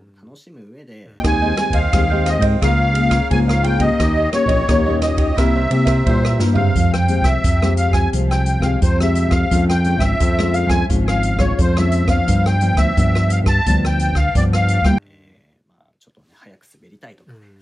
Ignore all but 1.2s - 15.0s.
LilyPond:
<<
  \new Staff \with { instrumentName = "Accordion" } { \time 4/4 \key c \phrygian \tempo 4 = 87 aes''8. f''8. ees''8 f''4 aes''16 f''16 g''16 ees''16~ | ees''8 des''4 ees''8 e''4 c''16 e''8 f''16~ | \key f \minor f''16 g''8 e''8. f''16 aes''8 g''8 f''16 c''16 e''8 f''16~ | f''16 g''8 e''8. f''16 aes''8 f''8 des''16 c''16 e''8 f''16~ |
f''16 g''8 e''8. f''16 a''8 g''8 f''16 d''16 f''8 g''16 | }
  \new Staff \with { instrumentName = "Cavaquinho" } { \time 4/4 \key c \phrygian <aes' c'' ees'' g''>16 <c'' ees'' g''>16 r16 <c'' ees'' g''>16 <aes' c'' ees'' g''>16 <c'' ees'' g''>8 <c'' ees'' g''>16 <f' bes' des'' f''>16 <bes' des'' f''>16 r16 <bes' des'' f''>8 <bes' des'' f''>16 <f' bes' des'' f''>16 <bes' des'' f''>16 | <ees' g' des'' ees''>16 <g' des'' ees''>16 r16 <g' des'' ees''>16 <ees' g' des'' ees''>16 <g' des'' ees''>8 <g' des'' ees''>16 <e' bes' c'' e''>16 <bes' c'' e''>16 r16 <bes' c'' e''>8 <bes' c'' e''>16 <e' bes' c'' e''>16 <bes' c'' e''>16 | \key f \minor r1 | r1 |
r1 | }
  \new Staff \with { instrumentName = "Nylon-string guitar" } { \time 4/4 \key c \phrygian << { <aes c' g'>16 <aes c' g'>16 <aes c' g'>16 r16 <aes c' g'>16 <aes c' g'>8. <bes f' aes'>8 <bes f' aes'>16 r16 <bes f' aes'>16 r16 <bes f' aes'>16 <bes des' g'>16~ | <bes des' g'>16 r16 <bes des' g'>8 <bes des' g'>16 <bes des' g'>8. <bes e' g'>16 r16 <bes e' g'>8 <bes e' g'>8 <bes e' g'>16 <aes c' g'>16~ | \key f \minor <aes c' g'>8 <aes c' g'>8 r16 <aes c' g'>8. <aes c' g'>8 r16 <aes c' g'>8 <aes c' g'>8. | <aes des' f'>16 r16 <aes des' f'>8. <aes des' f'>8 <aes des' f'>16 <aes des' f'>8. <aes des' f'>8 <aes des' f'>8 <f b d'>16~ |
<f b d'>8 <f b d'>16 <f b d'>16 <f b d'>8. r16 <f b d'>8. r16 <f b d'>8. <g bes e'>16 | } \\ { ees4 ees4 des4 aes,4 | ees4 bes,4 c4 g,4 | f4 c4 f4 c4 | f4 f4 f4 f4 |
g,4 d4 g,4 d4 | } >> }
  \new Staff \with { instrumentName = "Analog synth bass" } { \clef bass \time 4/4 \key c \phrygian ees,8 r16 ees,16 ees,8. aes,16 des,4 des,4 | ees,8 r16 bes,,16 ees,8. ees,16 c,8 c8 bes,8 g,8 | \key f \minor f,8. c,16 f,8. f,16 c,8. c,16 f,8. f,16 | f,8. aes,,16 f,8. f,16 aes,,8. aes,,16 f,8. f,16 |
g,8. d,16 g,8. g,16 d,8. d,16 g,8. d,16 | }
  \new DrumStaff \with { instrumentName = "Drums" } \drummode { \time 4/4 <bd cymr ss>8 <cymr ss>16 <bd cymr>16 <bd cymr ss>8 <cymr ss>16 <bd cymr>16 <bd cymr ss>8 cymr16 <bd cymr ss>16 <bd cymr>16 ss16 cymr16 <bd cymr>16 | <bd cymr ss>8 <cymr ss>16 <bd cymr>16 <bd cymr ss>8 <cymr ss>16 <bd cymr>16 <bd cymr ss>8 cymr16 <bd cymr ss>16 <bd cymr>16 ss16 sn16 tomfh16 | <hh bd>16 ss16 hh16 <hh bd ss>16 <hh bd>16 ss16 hh16 <bd ss>16 <hh bd>16 ss16 hh16 <bd ss>16 <hh bd>16 ss16 hh16 <bd ss>16 | <hh bd>16 <hh ss>16 hh16 <hh bd ss>16 <hh bd>16 ss16 hh16 <hh bd ss>16 <hh bd>16 ss16 hh16 <bd ss>16 <hh bd>16 ss16 hh16 <hh bd ss>16 |
<hh bd>16 ss16 hh16 <hh bd ss>16 <hh bd>16 ss16 hh16 <bd ss>16 <hh bd>16 ss16 hh16 <bd ss>16 <hh bd>16 ss16 hh16 <bd ss>16 | }
>>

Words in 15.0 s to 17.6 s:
えーまあ、ちょっとね早く滑りたいとか、うん。